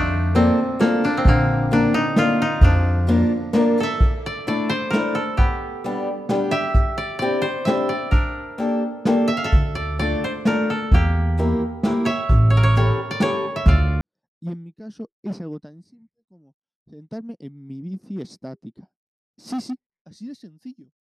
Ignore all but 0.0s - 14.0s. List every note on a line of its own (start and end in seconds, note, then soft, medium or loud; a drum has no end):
0.00 0.48 F2 loud
0.00 1.26 D3 medium
0.00 0.87 A3 medium
0.00 0.35 C4 medium
0.00 1.04 D4 loud
0.00 1.64 F4 medium
0.35 0.58 A#3 medium
0.35 1.17 C4 medium
0.35 0.58 D4 medium
0.35 0.58 F4 soft
0.35 0.58 A4 medium
0.35 ride medium
0.79 1.03 A#3 medium
0.79 1.28 A#3 medium
0.79 1.03 D4 medium
0.79 1.03 F4 medium
0.79 1.03 A4 medium
0.79 snare medium
0.79 ride soft
1.04 1.72 D4 medium
1.04 ride medium
1.17 3.77 C4 medium
1.25 1.84 A#1 loud
1.25 4.06 D3 medium
1.25 3.86 A#3 medium
1.25 kick medium
1.25 ride soft
1.71 1.94 A#3 medium
1.71 1.95 D4 medium
1.71 2.00 D4 medium
1.71 1.95 F4 medium
1.71 1.95 A#4 medium
1.71 ride soft
1.94 2.41 D#4 loud
2.16 2.40 A#3 medium
2.16 2.40 D4 medium
2.16 2.40 F4 medium
2.16 3.89 F4 loud
2.16 2.40 A#4 medium
2.16 snare medium
2.16 ride soft
2.42 2.70 D#4 medium
2.61 3.22 F2 loud
2.61 4.06 F3 medium
2.61 5.07 D4 medium
2.61 kick medium
2.61 ride soft
3.06 3.32 A#3 medium
3.06 3.32 D4 medium
3.06 3.32 F4 medium
3.06 3.32 A#4 medium
3.06 ride soft
3.53 3.77 A#3 medium
3.53 3.78 D4 medium
3.53 3.78 F4 medium
3.53 3.78 A#4 medium
3.53 snare medium
3.53 ride soft
3.77 4.96 A4 medium
3.77 ride medium
3.83 5.33 E5 medium
4.00 kick medium
4.00 closed hi-hat soft
4.26 4.48 D5 medium
4.47 4.71 A3 medium
4.47 4.71 D4 medium
4.47 4.71 E4 medium
4.47 4.71 A4 medium
4.47 6.08 D5 medium
4.47 closed hi-hat soft
4.69 5.44 C5 loud
4.91 5.16 A3 medium
4.91 5.17 D4 medium
4.91 5.16 E4 medium
4.91 5.17 A4 medium
4.91 5.21 A#4 medium
4.91 snare medium
4.91 closed hi-hat soft
5.15 7.05 A4 medium
5.37 7.48 B3 medium
5.37 6.52 G4 medium
5.37 kick medium
5.37 closed hi-hat soft
5.84 6.08 G3 medium
5.84 6.08 B3 medium
5.84 6.08 D4 medium
5.84 6.08 G4 medium
5.84 closed hi-hat soft
6.29 6.53 G3 medium
6.29 6.53 B3 medium
6.29 6.53 D4 medium
6.29 6.53 G4 medium
6.29 snare medium
6.29 closed hi-hat soft
6.51 8.56 G4 medium
6.51 7.65 E5 loud
6.74 kick medium
6.74 closed hi-hat soft
6.98 7.18 D5 medium
7.19 7.44 C4 medium
7.19 7.45 D4 medium
7.19 7.45 E4 medium
7.19 7.45 G4 medium
7.19 7.89 D5 medium
7.19 closed hi-hat soft
7.42 9.13 C5 medium
7.65 7.90 C4 medium
7.65 7.90 D4 medium
7.65 7.90 E4 medium
7.65 7.90 G4 medium
7.65 9.14 E5 medium
7.65 snare medium
7.65 closed hi-hat soft
7.89 9.49 D5 medium
8.11 10.55 D4 soft
8.11 9.51 A#4 medium
8.11 kick medium
8.11 closed hi-hat medium
8.58 8.82 A#3 medium
8.58 8.82 D4 medium
8.58 8.82 G4 soft
8.58 8.82 A4 medium
8.58 closed hi-hat soft
9.05 9.30 A#3 medium
9.05 9.30 D4 medium
9.05 9.30 G4 medium
9.05 9.30 A4 medium
9.05 snare medium
9.05 closed hi-hat soft
9.28 9.43 E5 medium
9.37 9.50 F5 medium
9.44 10.53 A4 medium
9.44 10.94 E5 medium
9.52 10.13 D2 medium
9.52 kick medium
9.52 closed hi-hat soft
9.75 9.99 D5 medium
9.99 10.23 A3 medium
9.99 10.23 D4 medium
9.99 10.23 F4 medium
9.99 10.23 A4 medium
9.99 11.59 D5 medium
9.99 closed hi-hat soft
10.24 10.30 C5 medium
10.45 10.69 A3 medium
10.45 10.69 D4 soft
10.45 10.69 F4 medium
10.45 10.69 A4 medium
10.45 10.76 A#4 medium
10.45 snare medium
10.45 closed hi-hat soft
10.70 11.00 A4 medium
10.91 11.52 E2 loud
10.91 13.72 A#3 soft
10.91 12.98 G4 medium
10.91 kick medium
10.91 closed hi-hat soft
11.37 11.62 A#3 medium
11.37 11.62 E4 medium
11.37 11.61 G4 medium
11.37 11.61 A#4 medium
11.37 closed hi-hat soft
11.83 12.07 A#3 medium
11.83 12.07 E4 medium
11.83 12.07 G4 medium
11.83 12.07 A#4 medium
11.83 snare medium
11.83 closed hi-hat soft
12.05 12.50 C#5 medium
12.05 13.55 E5 medium
12.29 12.89 A1 loud
12.29 kick medium
12.29 closed hi-hat soft
12.50 12.63 C#5 medium
12.57 14.01 A#4 medium
12.63 12.77 C#5 medium
12.75 12.99 C#4 medium
12.75 12.99 E4 medium
12.75 12.99 G4 medium
12.75 12.99 A4 medium
12.75 13.17 C#5 medium
12.75 closed hi-hat medium
13.11 13.28 D5 medium
13.20 13.44 C#4 medium
13.20 13.44 E4 medium
13.20 13.44 G4 medium
13.20 13.44 A4 medium
13.20 13.75 C#5 medium
13.20 snare medium
13.20 closed hi-hat soft
13.56 13.74 E5 medium
13.66 14.01 D2 loud
13.66 14.01 F4 medium
13.66 14.01 D5 medium
13.66 kick medium
13.66 closed hi-hat soft